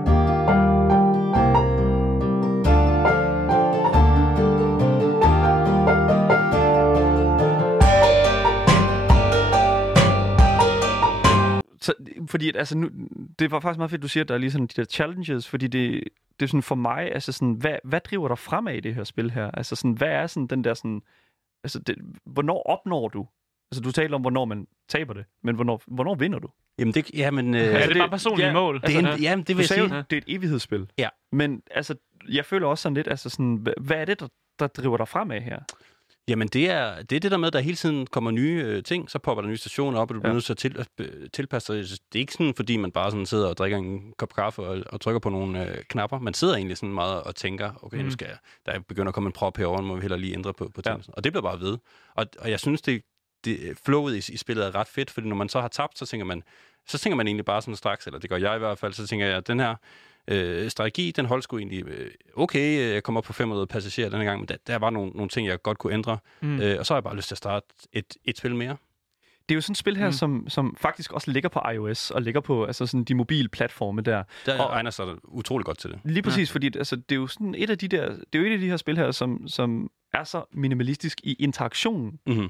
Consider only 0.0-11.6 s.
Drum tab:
CC |------|------|------|------|
RD |------|------|------|------|
SD |------|------|------|------|
BD |------|------|------|------|

CC |------|------|x-----|------|
RD |------|------|-xx-x-|xxx-x-|
SD |------|------|----o-|----o-|
BD |------|------|o-----|o-----|

CC |------|
RD |xxx-x-|
SD |----o-|
BD |o-----|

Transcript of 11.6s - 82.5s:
så, fordi at, altså nu, det var faktisk meget fedt, du siger, at der er lige sådan de der challenges, fordi det, det er sådan for mig, altså sådan, hvad, hvad driver dig fremad i det her spil her? Altså sådan, hvad er sådan den der sådan, altså det, hvornår opnår du? Altså du taler om, hvornår man taber det, men hvornår, hvornår vinder du? Jamen, det, ja, men, øh, Er Altså, det, det- bare personlige ja, mål? det, altså, er en, ja, det vil Du jeg sige. jo, det er et evighedsspil. Ja. Men altså, jeg føler også sådan lidt, altså sådan, hvad, hvad er det, der, der driver dig fremad her? Jamen, det er, det er det der med, at der hele tiden kommer nye øh, ting, så popper der nye stationer op, og du bliver Ja. nødt til at til, øh, tilpasse dig. Det er ikke sådan, fordi man bare sådan sidder og drikker en kop kaffe og, og trykker på nogle øh, knapper. Man sidder egentlig sådan meget og tænker, okay, mm. Nu skal jeg, der begynder at komme en prop herover, nu må vi heller lige ændre på, på Ja. ting. Og det bliver bare ved. Og, og jeg synes, det, det flowet i, i spillet er ret fedt, fordi når man så har tabt, så tænker man, så tænker man egentlig bare sådan straks, eller det gør jeg i hvert fald, så tænker jeg, at den her øh, strategi, den holdt sgu egentlig øh, okay. øh, Jeg kom op på 500 passagerer denne gang, men der, der var nogle, nogle ting, jeg godt kunne ændre. Mm. Øh, og så har jeg bare lyst til at starte et, et spil mere. Det er jo sådan et spil her, Mm. som, som faktisk også ligger på iOS, og ligger på altså sådan de mobile platforme der. Der Og- egner sig utrolig godt til det. Lige præcis, ja. fordi altså, det er jo sådan et af de der, det er jo et af de her spil her, som, som er så minimalistisk i interaktionen, Mm-hmm.